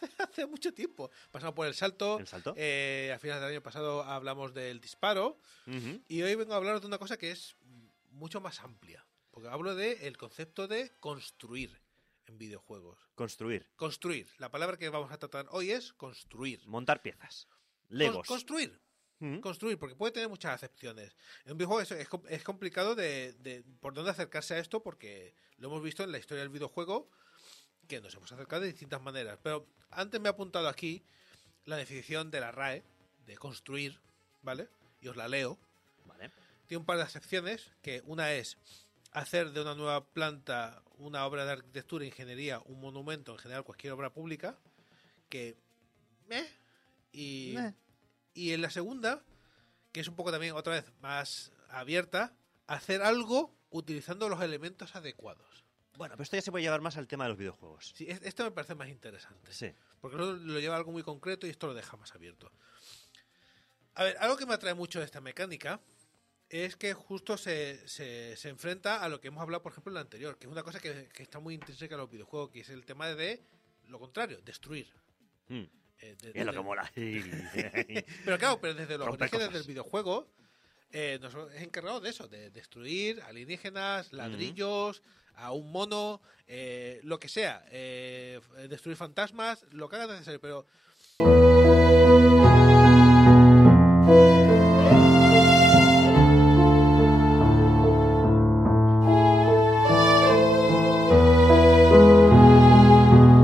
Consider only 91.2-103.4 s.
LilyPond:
<<
  \new Staff \with { instrumentName = "Violin section" } { \time 6/8 \key e \phrygian \tempo 4. = 49 b'4. gis'4. | r8 b'8 c''8 f''4. | a'2~ a'8 r8 | r8 gis'8 a'8 d''8 c''4 |
b'4. gis'4. | }
  \new Staff \with { instrumentName = "Grand piano" } { \clef bass \time 6/8 \key e \phrygian e,8 e'8 b8 b,8 b8 b,8 | f,8 e'8 a8 c8 a8 c8 | d,8 f'8 a8 a,8 a8 a,8 | a,8 e'8 a8 e8 a8 e8 |
e,8 e'8 gis8 b,8 gis8 b,8 | }
>>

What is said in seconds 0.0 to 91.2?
hace mucho tiempo. Pasamos por el salto. ¿El salto? Eh, a finales del año pasado hablamos del disparo. Y hoy vengo a hablar de una cosa que es mucho más amplia. Porque hablo de el concepto de construir en videojuegos. Construir, Construir. La palabra que vamos a tratar hoy es construir. montar piezas. Con- Legos. construir. Construir, porque puede tener muchas acepciones. En un videojuego es, es es complicado de, de por dónde acercarse a esto, porque lo hemos visto en la historia del videojuego, que nos hemos acercado de distintas maneras. Pero antes me he apuntado aquí la definición de la RAE, de construir, ¿vale? Y os la leo. Vale. Tiene un par de acepciones, que una es hacer de una nueva planta una obra de arquitectura, ingeniería, un monumento, en general cualquier obra pública, que... meh, y, Meh. Y en la segunda, que es un poco también otra vez más abierta, hacer algo utilizando los elementos adecuados. Bueno, pero esto ya se puede llevar más al tema de los videojuegos. Sí, es- esto me parece más interesante. Sí. Porque lo, lo lleva a algo muy concreto y esto lo deja más abierto. A ver, algo que me atrae mucho de esta mecánica es que justo se, se, se enfrenta a lo que hemos hablado, por ejemplo, en la anterior, que es una cosa que, que está muy intrínseca en los videojuegos, que es el tema de lo contrario, destruir. Mm. Eh, de- es lo que mola. Pero claro, pero desde los Romper orígenes cosas. del videojuego eh, nos es encargado de eso, de destruir alienígenas, ladrillos, a un mono, eh, lo que sea, eh, destruir fantasmas, lo que haga necesario, pero